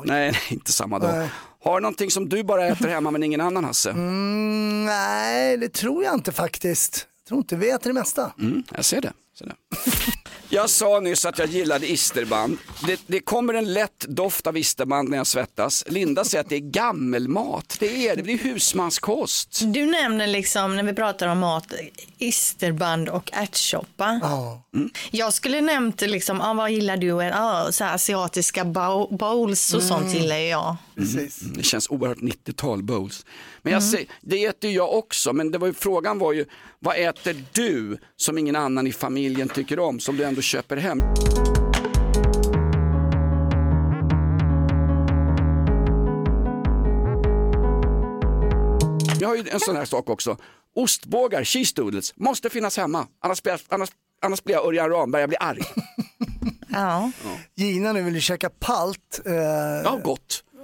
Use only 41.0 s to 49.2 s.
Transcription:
41.00 41.25 G#1 loud
41.00 42.13 G#3 loud
41.00 41.35 B3 medium
41.00 41.51 C#4 medium
41.16 closed hi-hat medium
41.21 closed hi-hat medium
41.26 41.54 G#1 loud
41.26 kick medium
41.26 closed hi-hat medium
41.31 closed hi-hat medium
41.36 41.74 B3 medium
41.36 closed hi-hat medium
41.45 closed hi-hat soft
41.55 41.74 G#1 loud
41.55 kick medium
41.55 cross-stick medium
41.55 closed hi-hat medium
41.75 44.85 B3 medium
41.75 clap loud
41.75 closed hi-hat medium
41.85 cross-stick loud
41.94 42.23 G#1 loud
41.94 kick loud
41.94 closed hi-hat medium
42.14 42.58 G#3 medium
42.14 closed hi-hat medium
42.24 42.45 G#1 loud
42.24 kick medium
42.34 closed hi-hat soft
42.34 open hi-hat medium
42.43 42.53 B1 loud
42.43 closed hi-hat medium
42.53 42.72 D#2 loud
42.53 43.70 D#3 loud
42.73 43.10 D#2 loud
42.92 43.31 C#4 medium
43.12 43.50 D#2 loud
43.32 44.49 C#4 medium
43.51 43.92 D#2 loud
43.71 44.09 D#3 medium
43.90 44.02 D#3 loud
44.00 44.10 D#2 medium
44.10 44.31 D#2 loud
44.10 45.27 D#3 medium
44.30 44.39 F#2 medium
44.39 44.68 D#2 loud
44.49 44.88 C#4 medium
44.69 45.07 D#2 loud
44.89 47.78 C#4 medium
45.08 45.36 D#2 loud
45.28 45.72 D#3 medium
45.37 45.66 D#2 loud
45.67 45.86 G#1 loud
45.67 46.83 G#3 medium
45.87 46.05 G#1 loud
46.06 46.45 B3 medium
46.26 46.45 G#1 loud
46.45 47.63 B3 medium
46.65 47.06 G#1 loud
46.84 47.22 G#3 medium
47.04 47.15 B2 loud
47.14 47.23 G#1 loud
47.24 47.52 G#1 loud
47.24 48.40 G#3 medium
47.53 47.81 G#1 loud
47.63 48.02 B3 medium
47.83 48.01 G#1 loud
48.02 49.20 B3 medium
48.22 48.50 G#1 loud
48.41 48.86 G#3 medium
48.51 48.72 G#1 loud
48.71 48.80 B1 loud
48.81 49.20 D#3 loud
48.81 closed hi-hat medium
49.00 closed hi-hat medium
49.05 closed hi-hat medium
49.10 clap medium
49.10 closed hi-hat medium
49.15 closed hi-hat medium

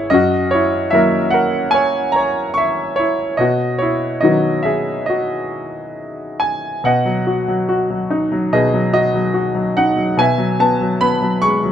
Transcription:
0.00 0.13 E4 medium
0.00 0.13 G#4 medium
0.00 0.13 B4 soft
0.00 0.12 C#5 medium
0.00 0.13 E5 medium
0.00 0.13 G#5 medium
0.10 3.35 F#2 medium
0.10 0.51 F#4 medium
0.10 0.53 D#5 medium
0.51 0.91 E4 soft
0.51 0.93 C#5 medium
0.91 3.35 F#3 soft
0.91 3.36 A#3 soft
0.91 2.98 E4 soft
0.91 1.31 A#4 medium
0.91 1.29 E5 medium
1.31 1.72 A#4 medium
1.31 1.70 F#5 medium
1.71 2.12 C#5 medium
1.71 2.15 G#5 medium
2.12 2.56 A#5 medium
2.16 2.54 C#5 medium
2.54 2.96 E5 medium
2.54 2.94 C#6 medium
2.96 3.37 E4 soft
2.96 3.40 C#5 medium
3.37 6.79 B2 medium
3.37 3.79 F#4 soft
3.37 3.81 D#5 medium
3.78 4.20 E4 soft
3.78 4.23 C#5 medium
4.21 6.80 D#3 soft
4.21 6.79 F#3 soft
4.21 6.80 B3 soft
4.21 4.63 F#4 soft
4.21 4.65 D#5 medium
4.63 5.04 G#4 soft
4.63 5.03 E5 medium
5.06 6.37 F#4 soft
5.06 6.35 D#5 medium
6.40 6.85 G#5 medium
6.84 8.51 B2 soft
6.84 8.51 D#5 medium
6.84 8.59 F#5 medium
7.05 7.47 F#3 soft
7.27 7.67 F#4 soft
7.48 7.89 F#3 soft
7.69 8.92 F#4 soft
7.90 8.30 F#3 soft
8.10 9.73 D#4 soft
8.32 8.72 F#3 soft
8.53 10.15 B2 medium
8.53 10.16 G#4 soft
8.53 8.92 D#5 medium
8.74 9.13 F#3 soft
8.93 9.32 F#4 soft
8.93 9.80 D#5 medium
9.15 9.53 F#3 soft
9.34 10.16 F#4 soft
9.55 9.95 F#3 soft
9.77 10.18 D#4 soft
9.77 10.16 F#5 medium
9.96 10.18 F#3 soft
10.17 11.72 B2 medium
10.17 11.72 E5 medium
10.17 10.58 G#5 medium
10.38 10.80 F#3 soft
10.60 11.00 B3 soft
10.60 11.03 A5 medium
10.81 11.21 F#3 soft
11.01 11.72 B3 medium
11.01 11.40 B5 medium
11.22 11.62 F#3 soft
11.42 11.72 G#3 soft
11.42 11.72 C#6 medium
11.63 11.72 F#3 soft

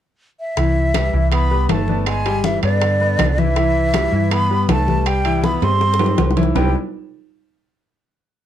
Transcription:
0.40 1.29 E5 medium
0.57 1.09 C2 medium
0.57 0.88 E3 medium
0.57 0.88 E4 medium
0.57 0.88 E5 medium
0.57 high bongo medium
0.57 high conga soft
0.57 high timbale medium
0.76 high conga soft
0.94 1.10 G3 medium
0.94 1.10 G4 medium
0.94 1.10 B4 medium
0.94 high bongo medium
0.94 high conga medium
0.94 high timbale medium
0.94 low timbale medium
1.13 1.65 C2 medium
1.13 1.44 E3 medium
1.13 1.44 E4 medium
1.13 1.44 E5 medium
1.13 high conga soft
1.32 1.67 B3 medium
1.32 1.67 B5 medium
1.32 high bongo medium
1.32 high conga soft
1.32 high timbale medium
1.50 1.82 G3 medium
1.50 1.82 G4 medium
1.50 1.82 B4 medium
1.50 high conga soft
1.69 2.57 G1 medium
1.69 2.04 A3 medium
1.69 2.05 A5 medium
1.69 high bongo medium
1.69 low bongo medium
1.69 high conga medium
1.69 high timbale medium
1.69 low timbale medium
1.88 2.19 B3 medium
1.88 2.19 B4 medium
1.88 2.19 D5 medium
1.88 high conga medium
2.06 2.46 G#3 medium
2.06 2.46 G#5 medium
2.06 high bongo medium
2.06 high conga soft
2.06 high timbale medium
2.25 2.56 G3 medium
2.25 2.56 G4 medium
2.25 2.57 G5 medium
2.25 high bongo soft
2.25 high conga soft
2.25 high timbale medium
2.44 2.63 E3 medium
2.44 2.63 E5 medium
2.44 high bongo medium
2.44 high conga medium
2.44 low timbale medium
2.63 3.15 G2 medium
2.63 3.40 D3 medium
2.63 2.94 B3 medium
2.63 2.94 B4 medium
2.63 3.40 D5 loud
2.63 2.94 D5 medium
2.63 high bongo soft
2.63 high conga soft
2.63 high timbale medium
2.82 high bongo medium
2.82 high conga soft
2.82 high timbale medium
3.00 3.31 B3 medium
3.00 3.32 B4 medium
3.00 3.32 D5 medium
3.00 high bongo soft
3.00 high conga soft
3.19 4.07 C2 medium
3.19 high bongo medium
3.19 low bongo medium
3.19 high conga medium
3.19 high timbale medium
3.19 low timbale medium
3.38 4.33 E3 medium
3.38 3.53 E3 medium
3.38 3.54 E4 medium
3.38 3.54 E5 medium
3.38 4.34 E5 loud
3.38 high conga medium
3.56 3.87 E3 medium
3.56 3.88 E4 medium
3.56 3.88 E5 medium
3.56 high bongo medium
3.56 high conga soft
3.56 high timbale medium
3.75 high conga soft
3.94 4.10 G3 medium
3.94 4.10 G4 medium
3.94 4.10 B4 medium
3.94 high bongo medium
3.94 high conga medium
3.94 high timbale medium
3.94 low timbale medium
4.12 4.65 G2 medium
4.12 4.44 E3 medium
4.12 4.44 E4 medium
4.12 4.44 E5 medium
4.12 high conga soft
4.31 4.69 B3 medium
4.31 4.69 B5 loud
4.31 high bongo medium
4.31 high conga soft
4.31 high timbale medium
4.50 4.81 G3 medium
4.50 4.81 G4 medium
4.50 4.81 B4 medium
4.50 high conga soft
4.69 5.56 C2 medium
4.69 5.08 A3 medium
4.69 5.08 A5 medium
4.69 high bongo medium
4.69 low bongo medium
4.69 high conga medium
4.69 high timbale medium
4.69 low timbale medium
4.88 5.18 G3 medium
4.88 5.18 G4 medium
4.88 5.19 B4 medium
4.88 high conga medium
5.06 5.46 G3 medium
5.06 5.45 G5 medium
5.06 high bongo medium
5.06 high conga soft
5.06 high timbale medium
5.25 5.56 E3 medium
5.25 5.56 E4 medium
5.25 5.56 E5 medium
5.25 high bongo soft
5.25 high conga soft
5.25 high timbale medium
5.43 5.64 B3 medium
5.43 5.65 B5 loud
5.43 high bongo medium
5.43 high conga medium
5.43 low timbale medium
5.62 6.14 G2 medium
5.62 5.93 G3 medium
5.62 6.37 C4 medium
5.62 5.93 G4 medium
5.62 5.93 C5 medium
5.62 6.38 C6 loud
5.62 high bongo soft
5.62 high conga soft
5.62 high timbale medium
5.80 high bongo medium
5.80 high conga soft
5.94 high bongo medium
5.99 6.30 G3 medium
5.99 6.30 G4 medium
5.99 6.31 C5 medium
5.99 high conga soft
5.99 low timbale loud
6.06 low bongo medium
6.18 6.51 C2 medium
6.18 low bongo medium
6.18 high conga medium
6.18 low timbale medium
6.30 low bongo medium
6.36 6.52 E3 medium
6.36 6.52 E4 medium
6.36 6.52 E5 medium
6.36 high conga medium
6.36 low timbale medium
6.43 low bongo medium
6.55 6.73 C2 medium
6.55 6.73 C3 medium
6.55 6.73 G3 medium
6.55 6.73 B3 medium
6.55 6.73 C4 medium
6.55 6.73 D4 medium
6.55 6.73 E4 medium
6.55 6.73 G5 medium
6.55 low bongo medium
6.55 low conga medium
6.55 low timbale medium

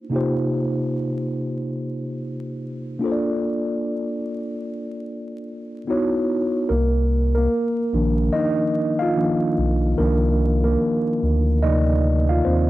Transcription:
0.10 2.94 C3 medium
0.10 2.95 A#3 medium
0.10 2.95 D#4 medium
0.10 2.96 F4 medium
0.15 2.97 G4 medium
0.15 2.97 C5 medium
2.99 5.83 A#3 medium
2.99 5.84 D4 medium
2.99 5.84 F4 medium
3.04 5.85 A4 medium
3.04 3.10 C5 medium
3.12 5.89 D5 medium
5.87 6.69 B3 medium
5.87 6.70 D#4 medium
5.87 6.70 E4 medium
5.87 6.71 F#4 medium
5.87 6.71 C#5 medium
6.69 7.48 C2 loud
6.69 7.32 A#3 medium
6.69 7.31 A#4 medium
7.35 7.93 A#3 medium
7.35 8.36 A#4 medium
7.93 8.30 A#1 loud
7.93 8.51 D#3 medium
7.93 8.51 F3 medium
7.93 8.51 A#3 medium
7.93 8.52 D4 medium
8.33 8.97 D#4 medium
8.33 9.01 D#5 loud
8.99 9.54 F4 medium
8.99 9.52 F5 medium
9.16 9.53 D#3 soft
9.16 9.53 F3 soft
9.16 9.53 A#3 soft
9.16 9.53 D4 medium
9.58 9.95 B1 loud
9.98 10.77 C2 loud
9.98 10.56 D#3 soft
9.98 10.56 F3 soft
9.98 10.61 A#3 medium
9.98 10.57 D4 medium
9.98 10.60 A#4 medium
10.64 11.59 A#3 medium
10.64 11.65 A#4 medium
11.23 12.41 D2 loud
11.63 12.00 C3 soft
11.63 12.00 F3 soft
11.63 12.00 A#3 soft
11.63 12.25 D#4 medium
11.63 12.00 D5 medium
11.63 12.31 D#5 loud
12.29 12.44 F4 medium
12.29 12.45 F5 medium
12.45 12.70 D#2 medium
12.45 12.70 C4 medium
12.45 12.70 C5 medium

